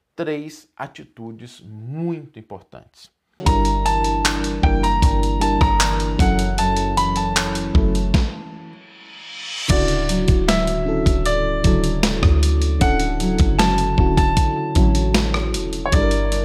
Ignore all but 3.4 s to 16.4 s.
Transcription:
3.40 3.85 D3 medium
3.40 3.54 F#3 medium
3.40 3.54 C#4 medium
3.40 4.24 E4 medium
3.45 4.59 G1 loud
3.45 4.25 G3 medium
3.45 4.26 D4 medium
3.45 4.27 E4 medium
3.45 4.27 A#4 loud
3.45 3.86 A#5 loud
3.45 kick loud
3.45 closed hi-hat medium
3.65 closed hi-hat medium
3.86 5.80 E3 medium
3.86 4.66 A5 loud
3.86 closed hi-hat medium
4.04 closed hi-hat soft
4.25 5.01 D4 medium
4.25 clap loud
4.25 closed hi-hat medium
4.44 closed hi-hat medium
4.62 5.01 F#1 loud
4.62 5.16 G3 medium
4.62 5.80 A#3 medium
4.62 5.16 D4 medium
4.62 5.17 E4 medium
4.62 5.18 A#4 medium
4.62 4.83 G5 medium
4.62 kick medium
4.83 5.43 A#5 loud
4.83 closed hi-hat soft
5.02 5.58 G1 loud
5.02 5.80 D4 medium
5.02 kick medium
5.02 closed hi-hat medium
5.23 closed hi-hat soft
5.40 6.18 G3 medium
5.40 6.19 D4 medium
5.40 6.19 E4 medium
5.40 6.20 A#4 medium
5.40 5.61 A5 medium
5.40 closed hi-hat medium
5.61 6.17 G1 medium
5.61 6.21 A#5 loud
5.61 kick loud
5.61 cross-stick medium
5.80 6.61 E3 medium
5.80 6.27 A#3 medium
5.80 6.28 D4 medium
5.80 clap loud
5.80 closed hi-hat medium
6.00 closed hi-hat soft
6.18 7.71 F#1 loud
6.18 6.57 F#2 medium
6.18 7.43 F#3 medium
6.18 7.44 C#4 medium
6.18 7.44 E4 medium
6.18 7.45 A4 medium
6.18 6.60 F#5 medium
6.18 kick loud
6.18 closed hi-hat medium
6.39 closed hi-hat medium
6.58 8.22 F#2 medium
6.58 6.98 A5 loud
6.58 closed hi-hat medium
6.77 closed hi-hat medium
6.97 8.72 E3 medium
6.97 7.15 B5 loud
6.97 closed hi-hat medium
7.16 8.69 A5 medium
7.16 closed hi-hat soft
7.36 8.72 C#4 medium
7.36 clap loud
7.36 closed hi-hat medium
7.55 closed hi-hat medium
7.74 8.12 F#1 loud
7.74 8.13 F#3 medium
7.74 8.72 A3 medium
7.74 8.14 C#4 medium
7.74 8.15 E4 medium
7.74 8.15 A4 medium
7.74 kick medium
7.95 closed hi-hat soft
8.14 kick loud
8.14 snare medium
8.14 reverse cymbal medium
9.68 10.26 D1 loud
9.68 10.50 C#3 medium
9.68 10.49 D3 loud
9.68 12.81 D3 medium
9.68 10.49 E4 medium
9.68 10.50 E4 medium
9.68 10.51 F#4 loud
9.68 10.50 D5 medium
9.68 kick loud
9.68 closed hi-hat medium
9.68 crash medium
9.88 closed hi-hat medium
10.09 10.47 F#3 medium
10.09 closed hi-hat medium
10.28 11.03 D1 loud
10.28 kick medium
10.28 closed hi-hat medium
10.48 11.63 F#3 medium
10.48 11.65 E4 medium
10.48 11.28 E5 medium
10.48 snare loud
10.48 closed hi-hat medium
10.67 closed hi-hat medium
10.85 11.39 D3 medium
10.85 11.40 C#4 medium
10.85 11.40 E4 medium
10.85 11.41 A4 medium
11.06 11.62 D1 loud
11.06 kick medium
11.06 closed hi-hat medium
11.26 12.86 D5 medium
11.26 closed hi-hat medium
11.63 12.21 D1 loud
11.63 12.44 C#3 medium
11.63 12.43 D3 medium
11.63 13.19 F#3 medium
11.63 12.45 E4 medium
11.63 12.03 E4 medium
11.63 12.45 A4 medium
11.63 kick medium
11.63 closed hi-hat medium
11.84 closed hi-hat medium
12.03 12.82 E4 medium
12.03 snare loud
12.03 closed hi-hat medium
12.23 12.79 D2 medium
12.23 kick medium
12.23 cross-stick medium
12.43 closed hi-hat medium
12.62 closed hi-hat soft
12.79 13.38 D1 loud
12.79 13.60 D3 medium
12.79 16.32 D3 medium
12.79 13.61 C#4 medium
12.79 13.61 E4 medium
12.79 13.60 E4 medium
12.79 13.62 A4 loud
12.79 13.62 F#5 loud
12.79 kick loud
12.79 closed hi-hat medium
13.00 closed hi-hat medium
13.20 13.58 F#3 medium
13.20 closed hi-hat medium
13.38 13.96 F#1 loud
13.38 kick medium
13.38 closed hi-hat medium
13.59 14.76 F#3 medium
13.59 14.76 C#4 medium
13.59 14.77 E4 medium
13.59 14.16 A5 loud
13.59 snare loud
13.59 closed hi-hat medium
13.78 closed hi-hat medium
13.96 14.36 D1 loud
13.96 14.51 D3 medium
13.96 14.51 C#4 medium
13.96 14.52 E4 medium
13.96 14.52 F#4 medium
13.96 kick medium
14.17 14.92 A5 loud
14.17 kick medium
14.17 closed hi-hat medium
14.37 kick medium
14.37 closed hi-hat medium
14.74 15.56 A1 loud
14.74 15.55 D3 medium
14.74 15.93 F#3 medium
14.74 15.56 C#4 medium
14.74 16.01 C#4 medium
14.74 15.56 E4 medium
14.74 15.15 E4 medium
14.74 15.57 F#4 medium
14.74 kick medium
14.74 closed hi-hat medium
14.95 closed hi-hat medium
15.14 16.35 E4 medium
15.14 snare loud
15.14 closed hi-hat medium
15.34 cross-stick medium
15.54 15.92 E1 medium
15.54 closed hi-hat medium
15.73 closed hi-hat medium
15.86 15.93 C#5 medium
15.92 16.44 G1 loud
15.92 16.44 G3 loud
15.92 16.44 G3 medium
15.92 16.44 D4 medium
15.92 16.44 E4 medium
15.92 16.01 A4 medium
15.92 16.44 A#4 medium
15.92 16.44 D5 medium
15.92 kick loud
15.92 closed hi-hat medium
16.02 16.44 A#4 loud
16.11 closed hi-hat medium
16.32 16.44 D4 medium
16.32 closed hi-hat medium

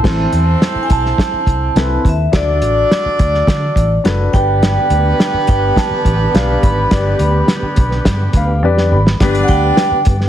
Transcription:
0.00 0.64 C4 medium
0.00 0.64 E4 medium
0.00 0.64 A4 medium
0.00 0.87 A5 medium
0.04 0.25 A1 loud
0.04 2.01 C4 medium
0.04 2.01 E4 medium
0.04 2.01 A4 medium
0.04 0.65 C5 medium
0.04 2.01 C5 medium
0.04 kick loud
0.04 snare loud
0.04 crash medium
0.32 0.54 E2 medium
0.32 closed hi-hat medium
0.62 snare medium
0.62 closed hi-hat medium
0.75 muted fingered electric bass stroke soft
0.83 0.90 G#5 medium
0.90 1.11 B1 medium
0.90 2.09 A5 loud
0.90 kick medium
0.90 closed hi-hat medium
1.06 snare soft
1.18 kick medium
1.18 snare loud
1.18 closed hi-hat medium
1.33 muted fingered electric bass stroke soft
1.47 1.68 C2 medium
1.47 kick medium
1.47 closed hi-hat medium
1.75 1.97 C2 medium
1.75 2.06 C4 medium
1.75 2.06 E4 medium
1.75 2.07 A4 medium
1.75 2.07 B4 medium
1.75 snare loud
1.75 closed hi-hat medium
2.05 2.26 D#2 medium
2.05 kick medium
2.05 closed hi-hat medium
2.09 2.36 E5 medium
2.32 2.62 D2 loud
2.32 2.93 D4 medium
2.32 4.01 D4 medium
2.32 4.01 F#4 medium
2.32 2.94 F#4 medium
2.32 4.01 A4 medium
2.32 2.94 A4 medium
2.32 2.40 C5 medium
2.32 4.01 D5 medium
2.32 4.02 D5 medium
2.32 kick loud
2.32 snare loud
2.32 closed hi-hat medium
2.40 2.97 D5 medium
2.62 2.83 A1 medium
2.62 closed hi-hat medium
2.91 snare medium
2.91 closed hi-hat medium
3.05 muted fingered electric bass stroke soft
3.19 3.41 D2 medium
3.19 kick medium
3.19 closed hi-hat medium
3.34 snare soft
3.47 3.69 D3 medium
3.47 kick loud
3.47 snare loud
3.47 closed hi-hat medium
3.76 3.97 A1 medium
3.76 kick medium
3.76 closed hi-hat medium
4.04 4.26 F#1 medium
4.04 4.32 D4 medium
4.04 4.33 F#4 medium
4.04 4.34 A4 medium
4.04 4.32 B4 medium
4.04 snare loud
4.04 closed hi-hat medium
4.33 4.76 G1 medium
4.33 8.59 B3 medium
4.33 5.25 D4 medium
4.33 8.59 D4 medium
4.33 5.25 G4 medium
4.33 8.59 G4 medium
4.33 5.25 B4 medium
4.33 8.59 B4 medium
4.33 5.25 D5 medium
4.33 5.47 G5 medium
4.33 kick loud
4.33 closed hi-hat medium
4.63 9.16 D3 medium
4.63 9.16 B3 medium
4.63 9.16 G4 medium
4.63 snare loud
4.63 closed hi-hat medium
4.90 5.11 D2 loud
4.90 closed hi-hat medium
5.20 snare loud
5.20 closed hi-hat medium
5.34 muted fingered electric bass stroke soft
5.47 5.69 G1 medium
5.47 5.78 G5 medium
5.47 kick medium
5.47 closed hi-hat medium
5.76 6.65 A5 medium
5.76 kick medium
5.76 snare loud
5.76 closed hi-hat medium
5.91 muted fingered electric bass stroke soft
6.04 6.26 A1 medium
6.04 kick medium
6.04 closed hi-hat medium
6.34 6.55 B1 medium
6.34 6.64 D4 medium
6.34 6.64 G4 medium
6.34 6.65 B4 medium
6.34 6.65 F5 medium
6.34 snare loud
6.34 closed hi-hat medium
6.63 6.84 G#1 medium
6.63 8.59 B5 medium
6.63 kick loud
6.63 closed hi-hat medium
6.91 7.12 G1 loud
6.91 7.52 D4 medium
6.91 7.52 G4 medium
6.91 7.52 B4 medium
6.91 7.52 D5 medium
6.91 kick loud
6.91 snare loud
6.91 closed hi-hat medium
7.19 7.41 D2 medium
7.19 closed hi-hat medium
7.48 snare medium
7.48 closed hi-hat medium
7.62 muted fingered electric bass stroke soft
7.76 7.98 B1 medium
7.76 kick loud
7.76 closed hi-hat medium
7.91 snare soft
8.05 8.26 G2 loud
8.05 kick medium
8.05 snare loud
8.05 closed hi-hat loud
8.33 8.62 D2 medium
8.33 8.62 F5 medium
8.33 kick medium
8.33 closed hi-hat medium
8.62 8.93 F2 medium
8.62 8.93 D4 medium
8.62 8.94 G4 medium
8.62 8.94 B4 medium
8.62 8.94 D5 medium
8.62 8.90 G5 medium
8.78 snare medium
8.91 9.12 G#1 medium
8.91 9.18 B5 medium
9.07 snare medium
9.20 9.41 G1 loud
9.20 10.28 D3 medium
9.20 9.81 G3 medium
9.20 10.28 B3 medium
9.20 9.82 B3 medium
9.20 10.04 D4 medium
9.20 9.82 D4 medium
9.20 10.28 G4 medium
9.20 10.04 G4 medium
9.20 9.82 G4 medium
9.20 10.04 B4 medium
9.20 9.82 B4 loud
9.20 10.04 D5 medium
9.20 kick loud
9.20 snare loud
9.20 closed hi-hat medium
9.35 closed hi-hat medium
9.43 9.49 F#5 medium
9.48 9.70 D2 loud
9.48 10.02 G5 loud
9.48 kick medium
9.48 closed hi-hat medium
9.77 snare loud
9.77 closed hi-hat medium
9.91 muted fingered electric bass stroke soft
10.05 10.27 G2 medium
10.05 kick loud
10.05 closed hi-hat medium
10.21 snare soft

